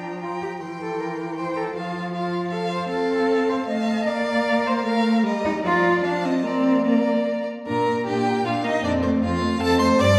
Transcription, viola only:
0.00 0.62 F3 medium
0.60 1.74 E3 medium
1.75 2.88 F3 medium
2.90 3.66 C4 medium
3.69 4.06 A3 medium
4.07 4.84 A#3 medium
4.84 5.25 A3 medium
5.23 5.65 G3 medium
5.63 6.04 F3 medium
6.04 6.45 F3 medium
6.43 7.46 A#3 medium
7.67 7.88 D4 medium
7.87 8.09 A#3 medium
8.07 8.28 D4 medium
8.26 8.45 A#3 medium
8.45 8.66 D4 medium
8.64 8.83 A#3 medium
8.83 9.05 C4 medium
9.03 9.24 A3 medium
9.22 9.43 C4 medium
9.42 9.60 A3 medium
9.60 9.81 C4 medium
9.80 9.99 A3 medium
9.99 10.19 G3 medium

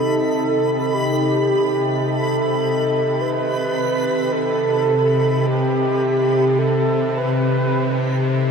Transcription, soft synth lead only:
0.00 0.96 A4 loud
0.94 2.08 G4 loud
2.07 3.22 A4 loud
3.21 4.34 B4 loud
4.32 5.48 A4 loud
5.46 6.60 G4 loud
6.58 7.19 A4 loud
7.18 8.31 B4 loud

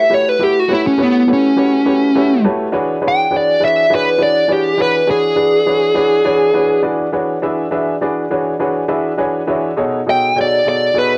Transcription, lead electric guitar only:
0.00 0.12 E5 medium
0.14 0.29 C#5 medium
0.29 0.41 B4 medium
0.44 0.60 G4 medium
0.60 0.71 F#4 medium
0.74 0.86 E4 medium
0.87 1.00 C#4 medium
1.02 1.29 B3 medium
1.33 2.44 C#4 medium
3.08 3.34 G5 medium
3.37 3.63 D5 medium
3.65 3.92 E5 medium
3.95 4.22 B4 medium
4.23 4.50 D5 medium
4.52 4.80 G4 medium
4.82 5.09 B4 medium
5.10 6.82 G#4 medium
10.10 10.37 G5 medium
10.41 10.67 D5 medium
10.69 10.96 D5 medium
10.98 11.18 B4 medium

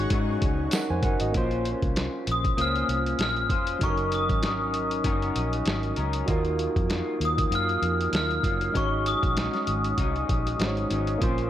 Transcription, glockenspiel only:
2.32 2.61 D#6 medium
2.61 3.21 F6 medium
3.22 3.84 F6 loud
3.83 4.14 C#6 medium
4.15 5.94 D#6 medium
7.25 7.55 D#6 medium
7.55 8.15 F6 loud
8.16 8.78 F6 loud
8.77 9.08 C#6 medium
9.08 10.88 D#6 medium

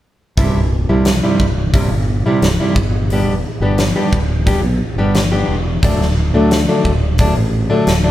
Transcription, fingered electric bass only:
0.37 0.53 C1 medium
0.55 0.85 C1 medium
0.90 1.19 C2 medium
1.40 1.85 C1 medium
1.92 2.22 G1 medium
2.42 2.57 C1 medium
2.76 3.27 G1 medium
3.27 3.42 E1 medium
3.60 3.91 G1 medium
4.12 4.58 D1 medium
4.63 4.78 B1 medium
4.96 5.42 G1 medium
5.49 5.79 E1 medium
5.83 5.98 D1 medium
5.99 6.30 D1 medium
6.34 6.64 D2 medium
6.85 7.30 D1 medium
7.37 7.67 A1 medium
7.87 8.11 D1 medium

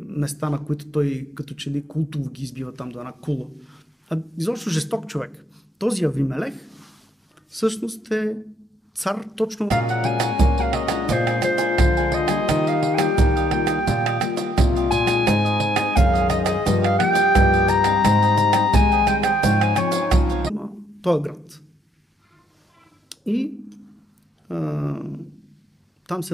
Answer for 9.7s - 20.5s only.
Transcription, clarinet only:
9.71 9.79 F5 loud
9.90 10.07 F#5 medium
10.05 10.62 G#5 loud
10.61 10.76 F5 medium
10.74 11.13 D#5 medium
11.12 11.43 C5 medium
11.44 12.16 C5 medium
12.14 12.70 D#5 loud
12.68 12.96 F5 medium
12.94 13.01 G#5 medium
12.99 13.52 G5 medium
13.53 14.53 G5 medium
14.91 15.98 G#5 loud
15.96 16.29 F5 loud
16.30 16.38 D#5 medium
16.45 16.79 D#5 medium
16.84 16.98 F5 loud
16.99 17.71 G5 loud
17.69 18.76 A#5 loud
18.74 19.07 G#5 loud
19.08 19.16 G5 medium
19.24 19.64 G5 loud
19.63 19.79 G#5 loud
19.77 20.20 C#5 medium
20.47 20.50 D#5 loud

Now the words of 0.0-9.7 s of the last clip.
места, на които той като че ли култово ги избива там до една кула. А, изобщо жесток човек. Този Авимелех всъщност е цар точно